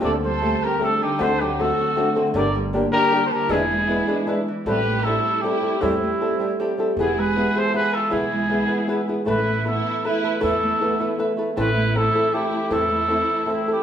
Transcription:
Already playing: A#3 D#4 F4
0.00 D2 D3 A3 C4 G4 A4 D5
0.04 D3 A4
0.24 G3 A4 C5
0.41 A3 C4 G4 A4
0.63 C4 G4 A#4
0.79 A3 C4 G4 A4
0.83 D4 A4
1.03 D3 D#4 G4
1.18 D2 D3 A3 C4 F#4 A4
1.23 D3 C5
1.40 F#3 D#4 G4
1.59 A3 C4 F#4 A4
1.79 C4
1.96 A3 C4 D4 F#4 A4
2.15 D3 A3 C4 F#4 A4
2.34 G1 D3 G3 D4 G4 A#4 D5
2.55 G3
2.73 G3 A#3 D4 G4 A#4
2.92 G3 D4 G4 A#4
3.12 G3 D4 G4 A#4 D5
3.26 A4 C5
3.32 D3 G4 A#4
3.49 E1 E3 G#3 D4 E4 G#4 B4
3.71 G#3
3.88 G#3 B3 D4 E4 B4
4.07 G#3 D4 E4 B4
4.27 G#3 D4 E4 B4
4.48 E3
4.66 A1 A2 E3 G3 C4 E4 G4 A4 B4
4.87 A3
5.03 G3 C4 E4 A4
5.27 E4
5.41 G3 C4 E4 G4 A4
5.45 G4
5.61 G3 C4 E4 A4
5.81 E2 A2 E3 G3 C4 E4 A4
6.03 A3
6.20 G3 C4 E4 A4
6.39 G3 C4 E4 A4
6.59 G3 C4 E4 G4 A4
6.77 G3 C4 E4 A4
6.97 E1 E3 B3 E4 G#4 B4
7.01 E4 G#4
7.17 G#3 G#4 B4
7.36 B3 E4 G#4 B4
7.55 B3 E4 G#4 A4 B4 C5
7.74 B3 E4 G#4 B4 E5
7.94 F4 A4
8.10 B1 E3 B3 E4 G#4 B4
8.32 G#3
8.49 B3 E4 G#4 B4
8.66 B3 E4 G#4 B4
8.70 E4
8.87 B3 E4 G#4 B4 E5
9.07 B3 E4 G#4 B4
9.25 A1 A2 E3 A3 E4 A4 B4
9.29 E4
9.48 A3
9.64 A3 B3 E4 A4 B4
9.86 E4
10.04 A3 E4 A4 B4 E5
10.23 A3 E4 A4 B4
10.40 E2 A2 E3 A3 E4 A4 B4
10.44 E4
10.63 A3
10.80 A3 B3 E4 A4 B4
10.99 A3 E4 A4 B4
11.18 A3 E4 A4 B4 E5
11.37 A3 E4 A4 B4
11.57 A1 A2 E3 A3 C4 E4 A4 B4
11.76 A3
11.95 A3 C4 E4 A4
12.13 A3 C4 E4 A4
12.32 A3 C4 E4 G4 A4 E5
12.51 A3 C4 E4 A4
12.70 E2 A2 E3 A3 C4 E4 A4
12.91 A3
13.08 A3 C4 E4 A4
13.31 E4
13.46 A3 C4 E4 A4 E5
13.51 C4 E4
13.66 A3 C4 E4 A4
13.71 E4 G4

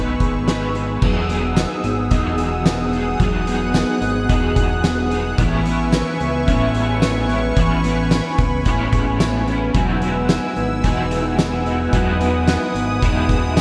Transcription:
Already playing: B1 D#3 G#3 B3 D#4 G#4 B4 G#5 C#6 E6
0.20 G#1 G#4, kick, closed hi-hat
0.47 G#3 B3 D#4, snare, closed hi-hat
0.52 B4
0.75 G#4, closed hi-hat
1.01 E1 E2 E3 F#3 B3 D#4 G#4 F#5 D#6 E6, kick, crash
1.28 B3 D#4 G#4, closed hi-hat
1.33 F#3
1.56 D#4, snare, closed hi-hat, tambourine
1.84 G#1 B3, closed hi-hat
2.11 E1 E2 E3 F#3 B3 D#4 G#4, kick, closed hi-hat
2.38 G#4, closed hi-hat
2.65 B3, snare, closed hi-hat, tambourine
2.91 B3 D#4 G#4, closed hi-hat
2.97 F#3
3.19 E1 E2 E3 F#3 B3 D#4 G#4 F#6, kick, closed hi-hat
3.46 B3 D#4 G#4, closed hi-hat
3.51 F#3
3.74 D#4, snare, closed hi-hat, tambourine
4.01 G#1 B3, closed hi-hat
4.28 E1 E2 E3 F#3 B3 D#4 G#4, kick, closed hi-hat
4.56 G#4, kick, closed hi-hat
4.84 B3, snare, closed hi-hat, tambourine
5.10 B3 D#4 G#4, closed hi-hat
5.15 F#3
5.37 A1 A2 E3 G#3 B3 C#4 E4 B4 E5 G#5 C#6, kick, closed hi-hat
5.64 B3 E4, closed hi-hat
5.69 C#4
5.92 C#4, snare, closed hi-hat, tambourine
6.20 C#2 B3, closed hi-hat
6.47 A1 A2 G#3 B3 C#4 E4, kick, closed hi-hat
6.75 G#4, closed hi-hat
7.02 B3, snare, closed hi-hat, tambourine
7.28 B3 C#4 E4, closed hi-hat
7.33 C#4
7.56 A1 A2 E3 G#3 B3 C#4 E4 B5, kick, closed hi-hat
7.83 B3 E4, closed hi-hat
7.88 C#4
8.11 C#4, snare, closed hi-hat, tambourine
8.38 C#2 B3, kick, closed hi-hat
8.65 A1 A2 G#3 B3 C#4 E4, kick, closed hi-hat
8.93 G#4, kick, closed hi-hat
9.20 B3, snare, closed hi-hat, tambourine
9.47 B3 C#4 E4, closed hi-hat
9.52 C#4
9.74 E1 E2 E3 F#3 G#3 D#4 E4 F#4 B4 F#5 E6, kick, closed hi-hat
10.01 B3 D#4 E4 F#4, closed hi-hat
10.06 G#3
10.29 D#4, snare, closed hi-hat, tambourine
10.56 G#1 B3, closed hi-hat
10.83 E1 E2 E3 G#3 D#4 E4 F#4, kick, closed hi-hat
11.11 G#4, closed hi-hat
11.39 B3, snare, closed hi-hat, tambourine
11.65 D#4 E4 F#4, closed hi-hat
11.70 G#3
11.92 E1 E2 E3 F#3 G#3 D#4 E4 F#4 D#6, kick, closed hi-hat
12.19 B3 D#4 E4 F#4, closed hi-hat
12.24 G#3
12.47 D#4, snare, closed hi-hat, tambourine
12.75 G#1 B3, closed hi-hat
13.01 E1 E2 E3 G#3 D#4 E4 F#4, kick, closed hi-hat
13.29 G#4, kick, closed hi-hat
13.57 B3, snare, closed hi-hat, tambourine

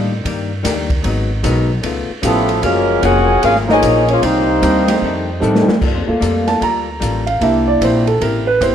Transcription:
Already playing: A2 D#3 G3 A#3 D4
0.24 G2 D#3 G3 A#3 D4, kick, ride
0.63 D#2 D#3 G3 A#3 D4, kick, snare, hi-hat pedal, ride
0.90 kick, ride
1.02 G#1 G#2 F#3 B3 D#4, kick, ride
1.43 B1 G#2 F#3 G#3 B3 D#4 F#4 A#4, kick, hi-hat pedal, ride
1.82 C#2 C#3 A3 B3 F4, kick, ride
2.09 muted upright bass stroke
2.22 A1 B2 C#3 F3 A3 B3 C#4 E4 F4 G4 A4, kick, hi-hat pedal, ride
2.49 ride
2.62 F#1 C#3 F3 F#3 G#3 A#3 C#4 F4 G#4 A#4, kick, ride
3.01 F1 F#3 A#3 C#4 F4 F#4 G#4 A#4 F#5, kick, hi-hat pedal, ride
3.42 G#1 F#3 A#3 C#4 F4 G#4 A#4 F5, kick, ride
3.56 snare
3.67 F3 A#3 D#4, snare
3.71 C#4 G#4 A#4 D#5
3.81 A#1 F#3 A#3 F4 G#4, kick, hi-hat pedal, ride
4.07 F3 A#3 C#4 G#4, ride
4.11 F4 C#5
4.21 C2 C3 D#3 G3 A#3 C4 D4 D#4 G4 C5, kick, ride
4.61 D2 C3 D#3 G3 A#3 C4 D4 D#4 A#4, kick, hi-hat pedal, ride
4.88 snare, ride
5.01 F2 D#3 A3 D4, kick
5.40 F2 A2 D#3 G3 A3 C4 D4 D#4 A4, hi-hat pedal
5.44 D4
5.55 snare
5.67 muted upright bass stroke, snare
5.80 G2 G3 A#3 F4 A4, kick, crash
5.94 F2
6.07 D2 A3 A#3 F4
6.20 F2 G3 A#3 F4 A4, kick, hi-hat pedal, ride
6.47 A5, snare, ride
6.60 D2 G3 A#3 F4 A4 A#5, kick, ride
7.00 A1 G3 A#3 F4 A4, kick, hi-hat pedal, ride
7.27 F5, ride
7.40 C2 C3 A#3 D4 E4 G4 E5, kick, ride
7.68 D5
7.81 A#1 C3 A#3 E4 G4 C5, kick, hi-hat pedal, ride
8.07 A4, ride
8.21 A1 C3 A#3 E4 G4 A#4, kick, ride
8.47 B4
8.60 G1 C3 A#3 E4 G4 C5, kick, hi-hat pedal, ride

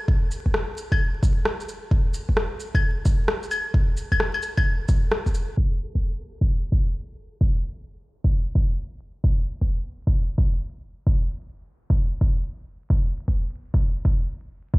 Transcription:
0.08 kick
0.31 shaker
0.46 kick
0.54 cross-stick
0.77 shaker
0.92 kick, claves
1.23 kick, shaker
1.45 cross-stick
1.60 shaker
1.69 shaker
1.91 kick
2.14 shaker
2.29 kick
2.37 cross-stick
2.60 shaker
2.75 kick, claves
3.05 kick, shaker
3.28 cross-stick
3.43 shaker
3.51 claves, shaker
3.74 kick
3.97 shaker
4.12 kick, claves
4.20 cross-stick
4.34 claves
4.42 shaker
4.57 kick, claves
4.88 kick, shaker
5.11 cross-stick
5.26 kick, shaker
5.34 shaker
5.57 kick
5.95 kick
6.41 kick
6.72 kick
7.41 kick
8.24 kick
8.55 kick
9.24 kick
9.61 kick
10.07 kick
10.38 kick
11.07 kick
11.90 kick
12.21 kick
12.90 kick
13.28 kick
13.74 kick
14.05 kick
14.74 kick

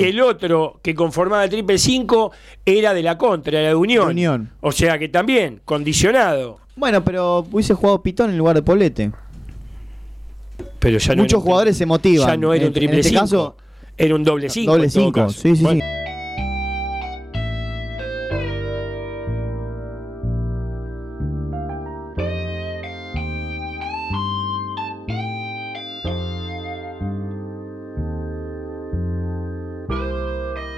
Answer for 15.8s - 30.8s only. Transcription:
Already playing: D2 A#3 D4 E4 G4 A#4 D5 E5
16.07 F#5
16.38 C2 G5
17.02 F#5
17.35 A1 E5
17.99 C5
18.29 G1 A#3 D4 E4 G4 A#4 D5
19.27 A1
20.23 A#1
21.20 D2
21.53 F5
21.69 G5
21.86 A#5
22.15 F2 E3 A#3 C#4 D#4 G4 A4 C5
22.20 D#5
22.47 A3 C4 D#4 G4
22.84 F5
23.14 D#2 G5
23.82 A5
24.10 G2
24.14 C6
24.78 A5
25.08 A2 G5
25.75 F5
26.03 F2 C4 D#4 G4 A4 C5
26.08 F5
27.01 G2
27.97 D#2
28.93 F2
29.89 C2 D3 A#3 E4 G4 A#4 C5 D6
30.57 D#5

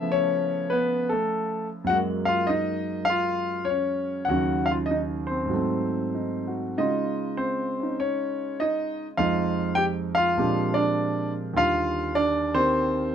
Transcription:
Already playing: C#3 F3 A3 B3 E4 E5
0.12 C#4 C#5
0.70 B3 B4
1.09 A3 A4
1.84 F#2 F#5
1.89 F#3 G#3 F#4
1.96 A#3
2.25 F4 F5
2.47 D#4 D#5
3.05 F5
3.10 F4
3.65 C#5
3.70 C#4
4.25 D#2 F#5
4.30 C#3 D#3 F#3 F#4
4.66 F5
4.71 F4
4.86 D#5
4.91 D#4
5.27 C5
5.31 C4
5.46 G#2
5.50 F#3 A3
5.56 C4
6.14 D#4
6.48 F#4
6.78 C#3 G#3 D#4 F4 D#5
7.37 C4 C5
7.80 C#4 D#4
8.00 C#4 C#5
8.60 D#4 D#5
9.17 F2 F3 G#3 D#4 F4 F5
9.75 G4 G5
10.15 F4 F5
10.37 A#2 F3 G#3 C4 D4 G4
10.74 D4 D5
11.54 D#2 D3 G3 F4 F5
12.15 D4 D5
12.54 D#3 A#3 C4 G4 C5

